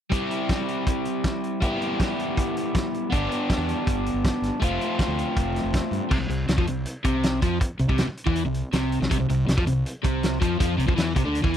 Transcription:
0.10 G3 C4 E4 G4, kick, closed hi-hat
0.31 closed hi-hat
0.49 kick, snare, closed hi-hat
0.68 closed hi-hat
0.87 kick, closed hi-hat
1.05 closed hi-hat
1.24 kick, snare, closed hi-hat
1.44 closed hi-hat
1.61 G3 B3 E4 G4, kick, closed hi-hat
1.82 closed hi-hat
2.00 kick, snare, closed hi-hat
2.19 closed hi-hat
2.37 kick, closed hi-hat
2.57 closed hi-hat
2.75 kick, snare, closed hi-hat
2.94 closed hi-hat
3.11 G1 B3 D4 G4, kick, closed hi-hat
3.31 closed hi-hat
3.50 kick, snare, closed hi-hat
3.58 E2
3.69 closed hi-hat
3.87 G1, kick, closed hi-hat
4.06 closed hi-hat
4.14 G1
4.24 kick, snare, closed hi-hat
4.42 G1, snare, closed hi-hat
4.60 F1 A3 C4 F4, kick, closed hi-hat
4.81 closed hi-hat
4.99 kick, snare, closed hi-hat
5.08 D2
5.18 closed hi-hat
5.37 F1, kick, closed hi-hat
5.56 snare, closed hi-hat
5.64 F1
5.74 kick, snare, closed hi-hat
5.91 G2, closed hi-hat
6.11 C2 C3, kick, crash
6.20 C2 C3
6.29 C2 C3, closed hi-hat
6.48 C2 C3, snare, closed hi-hat
6.58 F2 F3, kick
6.67 C2 C3, closed hi-hat
6.85 closed hi-hat
7.04 C2 C3, kick, closed hi-hat
7.23 snare, closed hi-hat
7.42 F2 F3, kick, closed hi-hat
7.61 muted fingered electric bass stroke, muted overdriven electric guitar stroke, kick, closed hi-hat
7.79 C2 C3, closed hi-hat
7.89 C2 C3, kick
7.98 snare, closed hi-hat
8.07 muted fingered electric bass stroke, muted overdriven electric guitar stroke
8.17 closed hi-hat
8.26 E2 E3, kick
8.35 closed hi-hat
8.45 C2 C3
8.54 closed hi-hat
8.73 C2 C3, snare, closed hi-hat
8.92 closed hi-hat
9.01 C2 C3, snare
9.11 C2 C3, kick, closed hi-hat
9.20 C2 C3
9.29 C2 C3, closed hi-hat
9.47 C2 C3, snare, closed hi-hat
9.57 F2 F3, kick
9.67 C2 C3, closed hi-hat
9.86 closed hi-hat
10.03 C2 C3, kick, closed hi-hat
10.23 snare, closed hi-hat
10.40 F2 F3, kick, closed hi-hat
10.60 F2 F3, kick, closed hi-hat
10.78 C2 C3, closed hi-hat
10.87 F2 F3, kick
10.96 E2 E3, snare, closed hi-hat
11.15 C2 C3, kick, closed hi-hat
11.24 D2 D3
11.35 closed hi-hat
11.43 E2 E3, kick

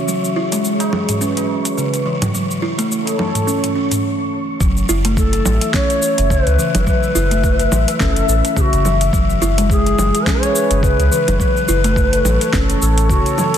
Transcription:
Already playing: F#3 C#4 F#4 C#5 E5
0.08 F#3, cabasa
0.24 G#4, cabasa
0.36 E4
0.52 G#3, closed hi-hat, tabla tin, cabasa
0.65 cabasa
0.80 closed hi-hat, tabla na, cabasa
0.93 E3, low conga
1.04 B4
1.09 closed hi-hat, tabla ge, cabasa
1.21 C#4, cabasa
1.37 closed hi-hat, tabla na, cabasa
1.65 closed hi-hat, cabasa
1.77 C#3, cabasa
1.94 closed hi-hat, cabasa
2.05 E3, tabla tin
2.21 closed hi-hat, tabla ge, low conga, cabasa
2.34 F#3, cabasa
2.51 cabasa
2.62 E4, tabla na
2.78 A3, closed hi-hat, tabla tin, cabasa
2.88 A4 C#5, cabasa
3.06 closed hi-hat, tabla na, cabasa
3.19 E3, low conga
3.34 closed hi-hat, tabla ge, cabasa
3.47 C#4, cabasa
3.63 closed hi-hat, tabla ge, cabasa
3.75 C#4
3.91 closed hi-hat, tabla tin, tabla ge, cabasa
4.60 F#1 F#3, kick, cabasa
4.77 cabasa
4.89 F#1 E4, cabasa
5.05 A3, closed hi-hat, cabasa
5.17 A4, kick, cabasa
5.33 closed hi-hat, cabasa
5.41 E5
5.46 A1 E3, low conga, cabasa
5.61 closed hi-hat, cabasa
5.74 C#4 C#5, kick, snare, cabasa
5.90 closed hi-hat, cabasa
6.02 cabasa
6.18 F#1, closed hi-hat, cabasa
6.30 C#3 B4, kick, cabasa
6.47 C#2, closed hi-hat, cabasa
6.59 E3, cabasa
6.75 F#1, closed hi-hat, low conga, cabasa
6.87 F#3 B4, kick, cabasa
7.03 cabasa
7.15 F#1 E4, cabasa
7.31 A3, closed hi-hat, cabasa
7.44 kick, cabasa
7.60 closed hi-hat, cabasa
7.72 A1 E3, low conga, cabasa
7.88 closed hi-hat, cabasa
8.00 F#1 C#4 A4, kick, snare, cabasa
8.16 closed hi-hat, cabasa
8.28 A1 A4, cabasa
8.45 closed hi-hat, cabasa
8.56 C#3 G#4, kick, cabasa
8.61 F#4
8.73 F#1, closed hi-hat, cabasa
8.85 E3, low conga, cabasa
9.01 closed hi-hat, cabasa
9.13 F#1 F#3, kick, cabasa
9.30 cabasa
9.41 F#1 E4, cabasa
9.58 G#3, closed hi-hat, cabasa
9.70 G#4, kick, cabasa
9.86 closed hi-hat, cabasa
9.93 G#4
9.98 F#1 E3, low conga, cabasa
10.09 B4
10.15 closed hi-hat, cabasa
10.26 C#4 C#5, kick, snare, cabasa
10.43 closed hi-hat, cabasa
10.56 cabasa
10.71 F#1, closed hi-hat, cabasa
10.83 C#3 B4, kick, cabasa
10.99 C#2, closed hi-hat, cabasa
11.12 E3, cabasa
11.28 F#1, closed hi-hat, low conga, cabasa
11.40 F#3 B4, kick, cabasa
11.57 cabasa
11.67 F#1 E4 A4, cabasa
11.84 A3, closed hi-hat, cabasa
11.96 C#5, kick, cabasa
12.13 closed hi-hat, cabasa
12.25 A1 E3, low conga, cabasa
12.41 closed hi-hat, cabasa
12.53 F#1 C#4 A4, kick, snare, cabasa
12.70 closed hi-hat, cabasa
12.81 A1 A4, cabasa
12.98 closed hi-hat, cabasa
13.09 E1 C#3 F#4, kick, cabasa
13.26 closed hi-hat, cabasa
13.38 E3, low conga, cabasa

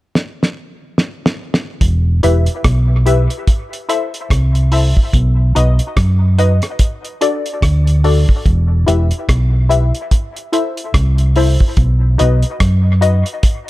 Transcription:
0.15 snare
0.43 snare
0.98 snare
1.26 snare
1.54 snare
1.81 E1, kick, closed hi-hat
2.23 E1 E4 G4 B4 E5, closed hi-hat
2.46 closed hi-hat
2.64 B1, kick, cross-stick, closed hi-hat
3.06 E4 G4 B4 E5, closed hi-hat
3.30 closed hi-hat
3.47 kick, closed hi-hat
3.73 closed hi-hat
3.89 E4 A4 C5 E5, closed hi-hat
4.14 closed hi-hat
4.30 C2, kick, cross-stick, closed hi-hat
4.55 closed hi-hat
4.72 E4 A4 C5 E5, open hi-hat
4.97 kick
5.13 B1, kick, closed hi-hat
5.55 B1 D#4 F#4 B4 D#5, closed hi-hat
5.79 closed hi-hat
5.97 F#2, kick, cross-stick, closed hi-hat
6.38 D#4 F#4 B4 D#5, closed hi-hat
6.62 cross-stick, closed hi-hat
6.79 kick, closed hi-hat
7.05 closed hi-hat
7.21 D4 F#4 A4 D5, closed hi-hat
7.46 closed hi-hat
7.62 D2, kick, cross-stick, closed hi-hat
7.87 closed hi-hat
8.04 D4 F#4 A4 D5, open hi-hat
8.29 kick
8.46 E1, kick, closed hi-hat
8.86 E1 E4 G4 B4 E5, closed hi-hat
9.11 closed hi-hat
9.29 B1, kick, cross-stick, closed hi-hat
9.69 E4 G4 B4 E5, closed hi-hat
9.95 closed hi-hat
10.11 kick, closed hi-hat
10.36 closed hi-hat
10.53 E4 A4 C5 E5, closed hi-hat
10.77 closed hi-hat
10.94 C2, kick, cross-stick, closed hi-hat
11.18 closed hi-hat
11.36 E4 A4 C5 E5, open hi-hat
11.60 kick
11.77 B1, kick, closed hi-hat
12.18 B1 D#4 F#4 B4 D#5, closed hi-hat
12.43 closed hi-hat
12.60 F#2, kick, cross-stick, closed hi-hat
13.01 D#4 F#4 B4 D#5, closed hi-hat
13.26 closed hi-hat
13.43 kick, closed hi-hat

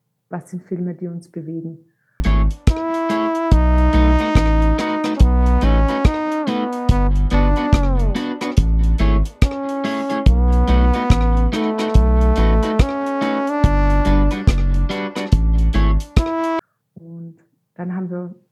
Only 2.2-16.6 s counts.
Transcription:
2.24 G#1 A3 E4 G#4 C#5, closed hi-hat
2.51 closed hi-hat
2.67 E4, kick, cross-stick, closed hi-hat
2.94 closed hi-hat
3.09 A3 E4 G#4 C#5, closed hi-hat
3.35 closed hi-hat
3.51 B1 D#4, kick, closed hi-hat
3.78 closed hi-hat
3.93 B1 A3 D#4 F#4 B4, closed hi-hat
4.19 A3 D#4 F#4 B4, closed hi-hat
4.35 A1, kick, cross-stick, closed hi-hat
4.62 closed hi-hat
4.78 A3 D#4 F#4 B4, cross-stick, closed hi-hat
5.04 A3 D#4 F#4 B4, cross-stick, closed hi-hat
5.17 B1 C#4, kick, closed hi-hat
5.22 B3
5.46 closed hi-hat
5.61 A1 A3 C#4 D#4 F#4 B4, closed hi-hat
5.88 A3 D#4 F#4 B4, closed hi-hat
6.05 D#4, kick, cross-stick, closed hi-hat
6.32 closed hi-hat
6.47 A3 B3 D#4 F#4 B4, closed hi-hat
6.73 closed hi-hat
6.89 G1 B3, kick, closed hi-hat
7.15 closed hi-hat
7.30 G1 B3 D4 F#4 B4, closed hi-hat
7.56 B3 D4 F#4 B4, closed hi-hat
7.73 F#1, kick, cross-stick, closed hi-hat
7.99 closed hi-hat
8.15 B3 D4 F#4 B4, closed hi-hat
8.41 B3 D4 F#4 B4, cross-stick, closed hi-hat
8.57 A1, kick, closed hi-hat
8.83 closed hi-hat
8.98 G#1 A3 E4 G#4 C#5, closed hi-hat
9.25 closed hi-hat
9.42 C#4, kick, cross-stick, closed hi-hat
9.69 closed hi-hat
9.84 A3 E4 G#4 C#5, open hi-hat
10.09 A3 E4 G#4 C#5, closed hi-hat
10.26 B1 B3, kick, closed hi-hat
10.52 closed hi-hat
10.68 B1 A3 D#4 F#4 B4, closed hi-hat
10.93 A3 D#4 F#4 B4, closed hi-hat
11.10 A1, kick, cross-stick, closed hi-hat
11.37 closed hi-hat
11.52 A3 D#4 F#4 B4, cross-stick, closed hi-hat
11.78 A3 D#4 F#4 B4, cross-stick, closed hi-hat
11.94 B1, kick, closed hi-hat
12.21 closed hi-hat
12.36 A1 A3 D#4 F#4 B4, closed hi-hat
12.63 A3 D#4 F#4 B4, closed hi-hat
12.79 C#4, kick, cross-stick, closed hi-hat
13.06 closed hi-hat
13.21 A3 D#4 F#4 B4, closed hi-hat
13.47 D4, closed hi-hat
13.64 G1, kick, closed hi-hat
13.90 closed hi-hat
14.05 G1 G3 D4 F#4 B4, closed hi-hat
14.31 G3 D4 F#4 B4, closed hi-hat
14.47 F#1, kick, cross-stick, closed hi-hat
14.74 closed hi-hat
14.90 G3 D4 F#4 B4, closed hi-hat
15.16 G3 D4 F#4 B4, cross-stick, closed hi-hat
15.32 A1, kick, closed hi-hat
15.58 closed hi-hat
15.73 G#1 A3 E4 G#4 C#5, closed hi-hat
16.00 closed hi-hat
16.16 E4, kick, cross-stick, closed hi-hat
16.44 closed hi-hat

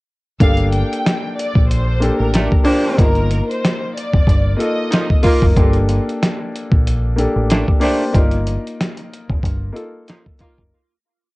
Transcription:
0.40 G1 A#3 D4 G4 A4 F5, kick, closed hi-hat
0.57 closed hi-hat
0.72 G5, closed hi-hat
0.93 closed hi-hat
1.06 snare, closed hi-hat
1.38 D5, closed hi-hat
1.55 A#1, kick
1.71 C5, closed hi-hat
2.00 A#3 D4 G4 A4, closed hi-hat
2.19 A1 A#4
2.34 A#2 A3 D4, snare, closed hi-hat
2.52 kick
2.63 A#2 F3 A#3 D4 G4 C5, open hi-hat
2.96 G1 A#3 D#4 F4 A#4, kick, closed hi-hat
3.15 closed hi-hat
3.31 closed hi-hat
3.50 C5, closed hi-hat
3.65 snare, closed hi-hat
3.95 D5, closed hi-hat
4.13 F1, kick
4.27 G1, kick, closed hi-hat
4.57 A#3 D#4 F4 A4 D#5, closed hi-hat
4.91 A#2 F3 D#4, snare, closed hi-hat
5.10 kick
5.23 A#3 D#4 F4 A#4, kick, open hi-hat
5.42 F#1, kick
5.56 G1 A#3 D4 G4 A4, kick, closed hi-hat
5.73 closed hi-hat
5.89 closed hi-hat
6.09 closed hi-hat
6.23 snare, closed hi-hat
6.56 closed hi-hat
6.72 A#1, kick
6.87 closed hi-hat
7.16 A#3 D4 G4 A4, closed hi-hat
7.36 A1
7.50 A#2 A3 D4, snare, closed hi-hat
7.68 kick
7.80 A#2 A3 A#3 D4 G4 C5, open hi-hat
8.12 G1 A#3 D#4 F4 A#4, kick, closed hi-hat
8.31 closed hi-hat
8.47 closed hi-hat
8.67 closed hi-hat
8.81 snare, closed hi-hat
8.97 closed hi-hat
9.14 closed hi-hat
9.30 F1, kick
9.43 G1, kick, closed hi-hat
9.73 A#3 D#4 F4 A4, closed hi-hat
10.08 A#2 F3 D#4, snare, closed hi-hat
10.26 kick
10.39 A#3 D#4 F4 A#4, kick, closed hi-hat
10.58 F#1, kick

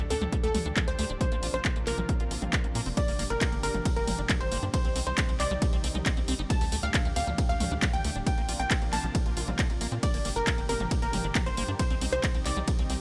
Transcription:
Already playing: A2 D3 G3 D4 G4
0.10 D2 C4 A4, open hi-hat
0.21 D2 G3, closed hi-hat, mid tom
0.32 G3, kick, closed hi-hat
0.43 D2 A3 A4, closed hi-hat
0.55 D2 A3, open hi-hat, mid tom
0.66 D2 D4, closed hi-hat
0.77 A3, kick, clap, closed hi-hat, mid tom
0.88 D2 A3 C5, closed hi-hat
0.99 D2 A3, open hi-hat
1.10 D1 D4, closed hi-hat
1.21 C3 F3 A#3 F4 C5, kick, closed hi-hat
1.32 A#1 A#3, closed hi-hat
1.43 A#1 F4, open hi-hat
1.54 A#1 C4 C5, closed hi-hat
1.65 F4, kick, clap, closed hi-hat
1.76 A#1 A#3, closed hi-hat
1.87 A#1 A#3 A#4, clap, open hi-hat
1.98 A#1 F3, closed hi-hat, mid tom
2.09 F3, kick, closed hi-hat
2.20 A#1 F4, closed hi-hat
2.31 A#1 F4, open hi-hat
2.42 A#1 C4, closed hi-hat, mid tom
2.53 F4, kick, clap, closed hi-hat
2.64 A#1 A#3, closed hi-hat
2.75 A#2 A#3, open hi-hat
2.86 F1 C4, open hi-hat
2.97 A#2 D3 G3 D4 G4 D5, kick, closed hi-hat, ride
3.08 G1 A#3, open hi-hat
3.19 G1 A#3, open hi-hat
3.30 G1 D4 A#4, closed hi-hat
3.41 A#3, kick, clap, closed hi-hat, ride
3.52 G1 A#3, closed hi-hat
3.63 G1 C4 A#4, open hi-hat
3.74 G1 G3, closed hi-hat, mid tom
3.85 G3, kick, closed hi-hat, ride
3.96 G1 A#3 A#4, closed hi-hat
4.07 G1 A#3, open hi-hat, mid tom
4.18 G1 D4, closed hi-hat
4.30 A#3, kick, clap, closed hi-hat, mid tom, ride
4.40 G1 A#3 C5, closed hi-hat
4.52 G1 A#3, open hi-hat
4.63 G2 D4, closed hi-hat
4.74 C3 D#3 G3 D#4 C5, kick, closed hi-hat, ride
4.85 C2 C4, closed hi-hat
4.96 C2 C4, open hi-hat
5.07 C2 D#4 C5, closed hi-hat
5.18 C4, kick, clap, closed hi-hat, ride
5.29 C2 C4, closed hi-hat
5.40 C2 C4 D5, clap, open hi-hat
5.51 C2 G3, closed hi-hat
5.62 G3, kick, closed hi-hat, ride
5.73 C2 C4, closed hi-hat
5.84 C2 C4, open hi-hat
5.95 C2 D#4, closed hi-hat, mid tom
6.06 C4, kick, clap, closed hi-hat, ride
6.17 C2 C4, closed hi-hat
6.28 C2 C4, open hi-hat
6.39 G1 D#4, closed hi-hat
6.50 A2 D3 G3 D4 G4 A5, kick, closed hi-hat, ride
6.61 D2 A3, open hi-hat
6.72 D2 A3, open hi-hat
6.83 D2 D4 F5, closed hi-hat
6.94 A3, kick, clap, closed hi-hat, ride
7.05 D2 A3, closed hi-hat
7.16 D2 C4 F5, open hi-hat
7.27 D2 G3, closed hi-hat, mid tom
7.38 G3, kick, closed hi-hat, ride
7.49 D2 A3 F5, closed hi-hat
7.60 D2 A3, open hi-hat, mid tom
7.71 D2 D4, closed hi-hat
7.82 A3, kick, clap, closed hi-hat, mid tom, ride
7.93 D2 A3 G5, closed hi-hat
8.04 D2 A3, open hi-hat
8.15 D1 D4, closed hi-hat
8.26 C3 F3 A#3 F4 G5, kick, closed hi-hat, ride
8.37 A#1 A#3, closed hi-hat
8.48 A#1 F4, open hi-hat
8.59 A#1 C4 G5, closed hi-hat
8.71 F4, kick, clap, closed hi-hat, ride
8.82 A#1 A#3, closed hi-hat
8.93 A#1 A#3 A5, clap, open hi-hat
9.04 A#1 F3, closed hi-hat
9.15 F3, kick, closed hi-hat, ride
9.26 A#1 F4, closed hi-hat
9.37 A#1 F4, open hi-hat
9.48 A#1 C4, closed hi-hat, mid tom
9.59 F4, kick, clap, closed hi-hat, ride
9.70 A#1 A#3, closed hi-hat
9.81 A#1 A#3, open hi-hat
9.92 A#2 C4, closed hi-hat
10.03 A#2 D3 G3 G4 D5, kick, closed hi-hat, ride
10.14 G1 A#3, open hi-hat
10.25 G1 A#3, open hi-hat
10.36 G1 D4 A#4, closed hi-hat
10.47 A#3, kick, clap, closed hi-hat, ride
10.58 G1 A#3, closed hi-hat
10.69 G1 C4 A#4, open hi-hat
10.80 G1 G3, closed hi-hat, mid tom
10.91 G3, kick, closed hi-hat, ride
11.02 G1 A#3 A#4, closed hi-hat
11.13 G1 A#3, open hi-hat, mid tom
11.24 G1 D4, closed hi-hat
11.35 A#3, kick, clap, closed hi-hat, mid tom, ride
11.46 G1 A#3 C5, closed hi-hat
11.57 G1 A#3, open hi-hat
11.68 G2 D4, closed hi-hat
11.79 C3 D#3 G3 D#4 G4 C5, kick, closed hi-hat, ride
11.90 C2 C4, closed hi-hat
12.01 C2 C4, open hi-hat
12.12 C2 D#4 C5, closed hi-hat
12.24 C4, kick, clap, closed hi-hat, ride
12.35 C2 C4, closed hi-hat
12.46 C2 C4 D5, clap, open hi-hat
12.57 C2 G3, closed hi-hat
12.68 G3, kick, closed hi-hat, ride
12.79 C2 C4, closed hi-hat
12.90 C2 C4, open hi-hat

